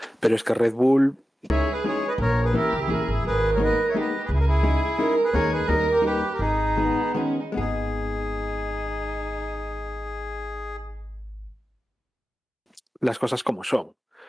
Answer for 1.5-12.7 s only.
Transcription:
Already playing: violin G#4
1.50 hollow-body jazz guitar G#3 C#4 D#4 E4 G#4, accordion C#5 E5
1.72 accordion G#4 B4
1.84 hollow-body jazz guitar G#3 C#4 D#4 E4 G#4, accordion G#4 C#5
2.08 accordion B4 D#5, violin B4
2.18 upright bass A#1, violin A#4, accordion A#4 C#5
2.44 accordion G#4 B4
2.53 hollow-body jazz guitar E3 A#3 C#4 E4 A#4, accordion E4 A#4, violin G4
2.73 upright bass C#2
2.81 accordion E4 G#4
2.88 upright bass A#1, hollow-body jazz guitar E3 A#3 C#4 E4 A#4, accordion E4, violin G#4
2.93 accordion A#4
3.08 upright bass G#1, accordion E4 G#4
3.25 upright bass G#1, accordion G#4 B4, violin A#4
3.55 hollow-body jazz guitar G#3 A#3 B3, accordion A#4 C#5
3.60 hollow-body jazz guitar D#4 G#4
3.64 accordion B4 D#5
3.89 accordion C#5 E5
3.94 hollow-body jazz guitar G#3 A#3 B3 D#4 G#4, violin G4
4.00 accordion B4 D#5
4.24 accordion G#4 B4
4.29 upright bass C#2, violin G#4
4.34 accordion E4 G#4
4.40 accordion A#4
4.48 accordion E4 G#4
4.63 hollow-body jazz guitar G#3 C#4 D#4 E4 G#4
4.98 hollow-body jazz guitar G#3 C#4 D#4 E4 G#4, violin A#4
5.24 accordion G#4 B4
5.33 upright bass D#2, hollow-body jazz guitar G#3 A#3 C#4 D#4 G#4, violin G#4, accordion A#4 C#5
5.52 accordion G#4 B4
5.66 upright bass D#2, hollow-body jazz guitar G3 A#3 C#4 D#4 G4, accordion A#4 D#5, violin A#4
5.91 accordion G4 A#4
6.01 hollow-body jazz guitar G3 A#3 C#4 D#4 G4, accordion G4
6.06 violin G4, accordion B4
6.34 accordion G4 A#4
6.39 upright bass G#1, accordion D#4 G#4, violin D#4
6.77 hollow-body jazz guitar D#3 G#3 B3 D#4 G#4, violin B3
7.14 hollow-body jazz guitar D#3 G#3 B3 D#4 G#4, violin C#4
7.40 violin D#4
7.52 hollow-body jazz guitar G#3 B3 D#4
7.57 upright bass G#1, violin D#4, hollow-body jazz guitar G#4, accordion G#4

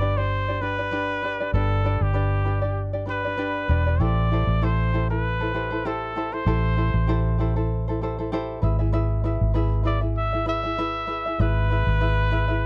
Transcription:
Already playing: fingered electric bass G1, trumpet D5
0.00 ukulele D4 G4 B4 D5
0.17 ukulele D4 G4 D5, trumpet C5
0.48 ukulele D4 G4 D5
0.61 ukulele D4 G4 B4 D5, trumpet B4
0.78 ukulele D4 G4 D5
0.91 ukulele D4 G4 B4 D5
1.23 ukulele D4 G4 B4 D5
1.40 ukulele D4 G4 D5
1.53 fingered electric bass G1, ukulele D4 G4 B4 D5, trumpet A4
1.84 ukulele D4 G4 B4 D5
2.01 fingered electric bass G1, trumpet G4
2.14 ukulele D4 G4 B4 D5
2.45 ukulele D4 G4 B4 D5
2.62 ukulele D4 G4 D5
2.93 ukulele D4 G4 D5
3.06 ukulele D4 G4 B4 D5, trumpet B4
3.24 ukulele D4 G4 D5
3.37 ukulele D4 G4 B4 D5
3.69 fingered electric bass E1, ukulele D4 G4 B4 D5
3.86 ukulele D4 G4 D5
4.00 fingered electric bass A1, ukulele E4 G4 A4 C5, trumpet D5
4.31 ukulele E4 G4 A4 C5
4.47 fingered electric bass A1
4.61 ukulele E4 G4 A4 C5, trumpet C5
4.93 ukulele E4 G4 A4 C5
5.10 ukulele E4 A4, trumpet B4
5.40 ukulele E4 A4 C5
5.54 ukulele E4 G4 A4 C5
5.71 ukulele E4 A4 C5
5.85 ukulele E4 G4 A4 C5, trumpet A4
6.16 ukulele E4 G4 A4 C5
6.32 ukulele E4 A4 C5, trumpet C5
6.46 fingered electric bass A1, ukulele E4 G4 A4 C5
6.76 ukulele E4 G4 A4 C5
6.94 fingered electric bass A1
7.07 ukulele E4 G4 A4 C5
7.38 ukulele E4 G4 A4 C5
7.56 ukulele E4 A4 C5
7.88 ukulele E4 A4 C5
8.01 ukulele E4 G4 A4 C5
8.19 ukulele E4 A4 C5
8.32 ukulele E4 G4 A4 C5
8.62 fingered electric bass G#1, ukulele E4 G#4 B4 E5
8.79 ukulele E4 G#4 E5
8.92 ukulele E4 G#4 B4 E5
9.24 ukulele E4 G#4 B4 E5
9.41 fingered electric bass G#1
9.54 ukulele E4 G#4 B4 E5
9.83 ukulele E4 G#4 B4 E5, trumpet D5
10.01 ukulele E4 G#4 E5
10.17 trumpet E5
10.33 ukulele E4 G#4 E5
10.46 ukulele E4 G#4 B4 E5, trumpet E5
10.63 ukulele E4 G#4 E5
10.78 ukulele E4 G#4 B4 E5
11.07 ukulele E4 G#4 B4 E5
11.26 ukulele E4 G#4 E5
11.39 fingered electric bass G#1, ukulele E4 G#4 B4 E5, trumpet B4
11.70 ukulele E4 G#4 B4 E5
11.87 fingered electric bass G#1
12.00 ukulele E4 G#4 B4 E5
12.31 ukulele E4 G#4 B4 E5
12.48 ukulele E4 G#4 E5

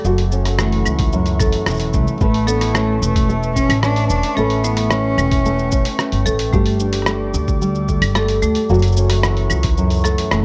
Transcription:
Already playing: nylon-string guitar G3 A3 D4, ambient pad A4
0.03 upright bass F#1, nylon-string guitar F#2 F#4, ambient pad E5 F#5 C#6, shaker
0.18 open hi-hat
0.32 nylon-string guitar C#4, shaker
0.45 cross-stick, open hi-hat, shaker
0.59 nylon-string guitar E3, marimba A3, cross-stick, shaker
0.72 open hi-hat
0.85 upright bass C#2, claves, shaker
0.99 kick, open hi-hat, shaker
1.12 nylon-string guitar F#2, shaker
1.26 open hi-hat, shaker
1.40 nylon-string guitar A3, marimba A4, kick, cross-stick, shaker
1.52 open hi-hat, shaker
1.66 upright bass E1, nylon-string guitar E3, cross-stick, shaker
1.70 shaker
1.74 shaker
1.77 open hi-hat, shaker
1.80 shaker
1.93 upright bass C#2, cello A3, kick, shaker
2.07 shaker
2.19 upright bass A1, cello A3, nylon-string guitar A3 B4, ambient pad B4 A5 C#6, kick, shaker
2.34 open hi-hat
2.46 cello B3, nylon-string guitar D4, marimba A4, shaker
2.61 nylon-string guitar E4, cross-stick, open hi-hat, shaker
2.73 cello A3, marimba A3, nylon-string guitar C#4, cross-stick, shaker
3.01 upright bass E1, cello A3, shaker
3.16 kick, open hi-hat, shaker
3.29 nylon-string guitar A3, shaker
3.43 shaker
3.55 cello C#4, nylon-string guitar C#4, kick, shaker
3.69 upright bass A1, open hi-hat, claves, shaker
3.82 nylon-string guitar C#4, cello D4, cross-stick, shaker
3.96 open hi-hat, shaker
4.09 upright bass E1, cello D4, shaker
4.23 open hi-hat, shaker
4.35 upright bass A1, nylon-string guitar A3 B4, cello C#4, marimba A4, ambient pad G5, shaker
4.50 open hi-hat
4.63 marimba A3, cello B3, nylon-string guitar E4, shaker
4.77 cross-stick, open hi-hat, shaker
4.91 cello C#4, nylon-string guitar C#4, cross-stick, shaker
5.18 upright bass E1, claves, shaker
5.31 kick, open hi-hat, shaker
5.45 nylon-string guitar A3, shaker
5.59 shaker
5.72 nylon-string guitar C#4, kick, shaker
5.85 open hi-hat, shaker
5.99 nylon-string guitar C#4, cross-stick, shaker
6.12 upright bass G1, open hi-hat, shaker
6.26 upright bass A1, marimba A4, kick, shaker
6.39 open hi-hat, shaker
6.53 upright bass G1, nylon-string guitar G3 G4, marimba A3, ambient pad A4 D5 D6, kick, shaker
6.66 open hi-hat
6.80 nylon-string guitar D4, shaker
6.93 cross-stick, open hi-hat, shaker
7.02 cross-stick
7.06 nylon-string guitar A3, cross-stick, shaker
7.11 cross-stick
7.34 upright bass D2, shaker
7.48 kick, shaker
7.62 nylon-string guitar G3, shaker
7.75 shaker
7.88 nylon-string guitar A3, kick, shaker
8.02 upright bass G1, open hi-hat, claves, shaker
8.15 nylon-string guitar A3, marimba A4, cross-stick, shaker
8.28 open hi-hat, shaker
8.42 upright bass D2, marimba A3, shaker
8.55 open hi-hat, shaker
8.69 upright bass F#1, nylon-string guitar F#2 F#4, ambient pad E5 F#5 C#6, shaker
8.74 shaker
8.79 open hi-hat, shaker
8.83 shaker
8.87 shaker
8.92 shaker
8.97 nylon-string guitar C#4, shaker
9.10 cross-stick, open hi-hat, shaker
9.23 nylon-string guitar E3, cross-stick, shaker
9.37 open hi-hat
9.50 upright bass C#2, claves, shaker
9.63 kick, open hi-hat, shaker
9.77 nylon-string guitar F#2, shaker
9.90 open hi-hat, shaker
9.93 shaker
9.96 shaker
9.98 shaker
10.00 shaker
10.03 nylon-string guitar A3, marimba A4, cross-stick, shaker
10.05 shaker
10.18 open hi-hat, shaker
10.31 upright bass F#1, nylon-string guitar E3, marimba A3, cross-stick, shaker

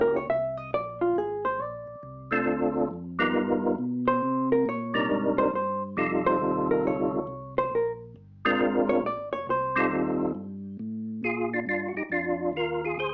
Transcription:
Already playing: tonewheel organ C#2 A#3 C#4 E4 F#4 G4
0.01 hollow-body jazz guitar A#4
0.16 hollow-body jazz guitar C#5
0.28 tonewheel organ C2, hollow-body jazz guitar E5
0.57 hollow-body jazz guitar D#5
0.71 tonewheel organ A#1, hollow-body jazz guitar D5
1.01 hollow-body jazz guitar F4
1.16 tonewheel organ G#1, hollow-body jazz guitar G#4
1.45 hollow-body jazz guitar C5
1.59 tonewheel organ A#1, hollow-body jazz guitar D5
1.87 tonewheel organ A#1
2.03 tonewheel organ C2
2.31 tonewheel organ A3 C4 D4 F4 A4
2.47 tonewheel organ D2
2.91 tonewheel organ F2
3.19 tonewheel organ G3 B3 D#4 F4 A#4
3.34 tonewheel organ G2
3.78 tonewheel organ B2
4.08 hollow-body jazz guitar C5
4.22 tonewheel organ C3
4.52 hollow-body jazz guitar A#4
4.66 tonewheel organ A#2, hollow-body jazz guitar C#5
4.94 tonewheel organ C3 G3 D4 D#4 A#4
5.10 tonewheel organ G#2
5.38 tonewheel organ G#2, hollow-body jazz guitar C5
5.53 tonewheel organ G2, hollow-body jazz guitar C5
5.97 tonewheel organ F2 C3 G3 D#4 F4 A4
6.26 hollow-body jazz guitar C5
6.41 tonewheel organ D#2
6.71 hollow-body jazz guitar A#4
6.84 tonewheel organ D2, hollow-body jazz guitar C#5
7.27 tonewheel organ C2
7.58 hollow-body jazz guitar C5
7.71 tonewheel organ A#1, hollow-body jazz guitar A#4
8.16 tonewheel organ G1
8.45 tonewheel organ G#3 C4 D4 F4 A#4
8.59 tonewheel organ G#1
8.89 hollow-body jazz guitar C#5
9.03 tonewheel organ A#1, hollow-body jazz guitar D5
9.17 tonewheel organ G#1
9.31 tonewheel organ F1, hollow-body jazz guitar C#5
9.47 tonewheel organ C2, hollow-body jazz guitar C5
9.76 tonewheel organ G3 C4 D#4 F4 A4
9.90 tonewheel organ D#2
10.35 tonewheel organ G2
10.79 tonewheel organ A2
11.23 tonewheel organ A#2 F4 G#4
11.53 tonewheel organ D4 F4
11.67 tonewheel organ G2 D4 F4
11.88 tonewheel organ F#4
11.94 tonewheel organ G2 D#4 G4
12.10 tonewheel organ F2 D4 F4
12.53 tonewheel organ D#2 F4 A#4
12.85 tonewheel organ F4 G#4
12.97 tonewheel organ D2 G#4 C5

